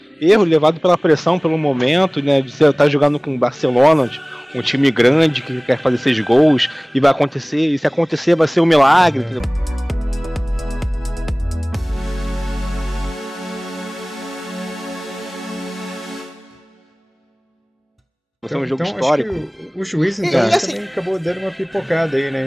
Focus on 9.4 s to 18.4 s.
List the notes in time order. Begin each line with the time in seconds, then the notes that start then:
Already playing: B1 B2 F#3 B3 D4 B4 D5 F#5 D6
9.44 kick, closed hi-hat
9.55 B1 F#3 B3 D4 B4 C#5, closed hi-hat
9.67 closed hi-hat
9.78 closed hi-hat
9.89 E1 G#3 B3 E4 B4 E5 G#5 E6, kick, closed hi-hat
10.01 closed hi-hat
10.13 closed hi-hat
10.23 E1 G#3 B3 E4 B4 D5, closed hi-hat
10.36 kick, closed hi-hat
10.47 closed hi-hat
10.59 E1 G#3 B3 E4 B4 D5, closed hi-hat
10.71 closed hi-hat
10.82 kick, closed hi-hat
10.94 E1 G#3 B3 E4 B4 G#5, closed hi-hat
11.05 closed hi-hat
11.17 E1 G#3 B3 E4 B4 E5, closed hi-hat
11.28 kick, closed hi-hat
11.40 E2 G#3 B3 E4 B4 D5, closed hi-hat
11.51 closed hi-hat
11.63 closed hi-hat
11.73 F#1 F#3 A3 C#4 F#4 A4 C#5 F#5, kick, floor tom, open hi-hat